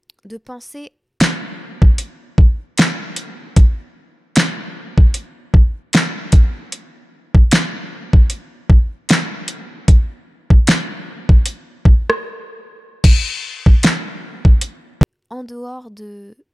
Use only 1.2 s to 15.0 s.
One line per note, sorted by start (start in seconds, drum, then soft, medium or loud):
1.20 snare loud
1.20 closed hi-hat medium
1.82 kick medium
1.98 closed hi-hat medium
2.38 kick medium
2.78 snare loud
2.78 closed hi-hat medium
3.16 closed hi-hat medium
3.56 kick loud
3.56 closed hi-hat medium
4.36 snare loud
4.36 closed hi-hat medium
4.98 kick medium
5.14 closed hi-hat medium
5.54 kick medium
5.93 snare loud
5.93 closed hi-hat medium
6.32 kick loud
6.32 closed hi-hat medium
6.72 closed hi-hat medium
7.35 kick medium
7.51 snare loud
7.51 closed hi-hat medium
8.13 kick medium
8.30 closed hi-hat medium
8.70 kick medium
9.09 snare loud
9.09 closed hi-hat medium
9.48 closed hi-hat medium
9.88 kick loud
9.88 closed hi-hat medium
10.50 kick medium
10.67 snare loud
10.67 closed hi-hat medium
11.29 kick medium
11.46 closed hi-hat medium
11.85 kick loud
12.10 cross-stick loud
13.04 kick loud
13.04 closed hi-hat medium
13.04 crash loud
13.66 kick medium
13.83 snare loud
13.83 closed hi-hat medium
14.45 kick medium
14.61 closed hi-hat medium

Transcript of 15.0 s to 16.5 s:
en dehors de,